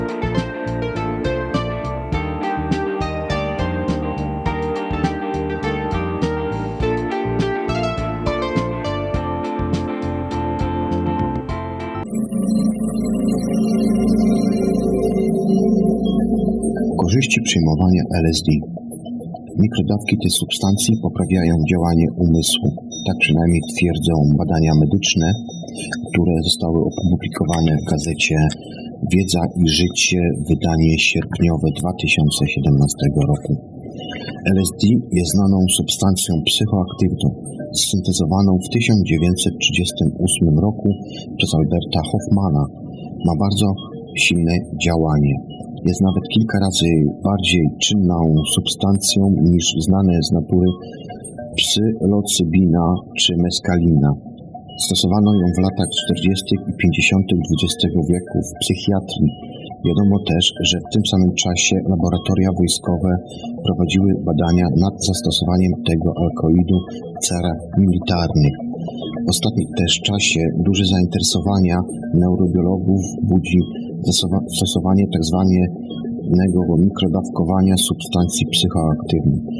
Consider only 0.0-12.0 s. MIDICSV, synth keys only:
0, 0, Header, 1, 2, 480
1, 0, Start_track
1, 0, Tempo, 585938
1, 1740, Time_signature, 4, 2, 24, 8
1, 9860, End_track
2, 0, Start_track
2, 0, Title_t, "Synth keys"
2, 0, Program_c, 0, 88
2, 0, Note_on_c, 0, 70, 90
2, 180, Note_on_c, 0, 69, 80
2, 198, Note_off_c, 0, 70, 0
2, 284, Note_on_c, 0, 72, 92
2, 298, Note_off_c, 0, 69, 0
2, 672, Note_on_c, 0, 70, 84
2, 676, Note_off_c, 0, 72, 0
2, 784, Note_off_c, 0, 70, 0
2, 789, Note_on_c, 0, 69, 93
2, 1021, Note_on_c, 0, 72, 92
2, 1032, Note_off_c, 0, 69, 0
2, 1263, Note_on_c, 0, 74, 95
2, 1268, Note_off_c, 0, 72, 0
2, 1607, Note_off_c, 0, 74, 0
2, 1754, Note_on_c, 0, 69, 92
2, 1994, Note_off_c, 0, 69, 0
2, 1995, Note_on_c, 0, 67, 84
2, 2219, Note_off_c, 0, 67, 0
2, 2229, Note_on_c, 0, 67, 92
2, 2468, Note_on_c, 0, 75, 96
2, 2471, Note_off_c, 0, 67, 0
2, 2701, Note_on_c, 0, 74, 107
2, 2710, Note_off_c, 0, 75, 0
2, 2943, Note_on_c, 0, 72, 91
2, 2946, Note_off_c, 0, 74, 0
2, 3387, Note_off_c, 0, 72, 0
2, 3654, Note_on_c, 0, 70, 84
2, 4038, Note_off_c, 0, 70, 0
2, 4041, Note_on_c, 0, 69, 81
2, 4128, Note_on_c, 0, 67, 87
2, 4145, Note_off_c, 0, 69, 0
2, 4493, Note_off_c, 0, 67, 0
2, 4503, Note_on_c, 0, 67, 76
2, 4616, Note_off_c, 0, 67, 0
2, 4620, Note_on_c, 0, 69, 97
2, 4864, Note_off_c, 0, 69, 0
2, 4868, Note_on_c, 0, 67, 84
2, 5085, Note_off_c, 0, 67, 0
2, 5102, Note_on_c, 0, 70, 87
2, 5444, Note_off_c, 0, 70, 0
2, 5592, Note_on_c, 0, 69, 97
2, 5829, Note_on_c, 0, 67, 89
2, 5830, Note_off_c, 0, 69, 0
2, 6068, Note_off_c, 0, 67, 0
2, 6080, Note_on_c, 0, 67, 98
2, 6300, Note_on_c, 0, 76, 98
2, 6313, Note_off_c, 0, 67, 0
2, 6346, Note_on_c, 0, 77, 89
2, 6361, Note_off_c, 0, 76, 0
2, 6414, Note_off_c, 0, 77, 0
2, 6416, Note_on_c, 0, 76, 104
2, 6769, Note_on_c, 0, 74, 96
2, 6782, Note_off_c, 0, 76, 0
2, 6897, Note_on_c, 0, 72, 102
2, 6907, Note_off_c, 0, 74, 0
2, 7245, Note_on_c, 0, 74, 95
2, 7260, Note_off_c, 0, 72, 0
2, 8898, Note_off_c, 0, 74, 0
2, 9860, End_track
0, 0, End_of_file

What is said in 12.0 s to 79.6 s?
Korzyści przyjmowania LSD Mikrodawki tej substancji poprawiają działanie umysłu. Tak przynajmniej twierdzą badania medyczne, które zostały opublikowane w gazecie Wiedza i Życie, wydanie sierpniowe 2017 roku. LSD jest znaną substancją psychoaktywną, syntezowaną w 1938 roku przez Alberta Hoffmana. Ma bardzo silne działanie. Jest nawet kilka razy bardziej czynną substancją niż znane z natury psylocybina czy meskalina. Stosowano ją w latach 40. i 50. XX wieku w psychiatrii. Wiadomo też, że w tym samym czasie laboratoria wojskowe prowadziły badania nad zastosowaniem tego alkoidu w celach militarnych. W ostatnim też czasie duże zainteresowania neurobiologów budzi stosowanie tzw. Tak mikrodawkowania substancji psychoaktywnych.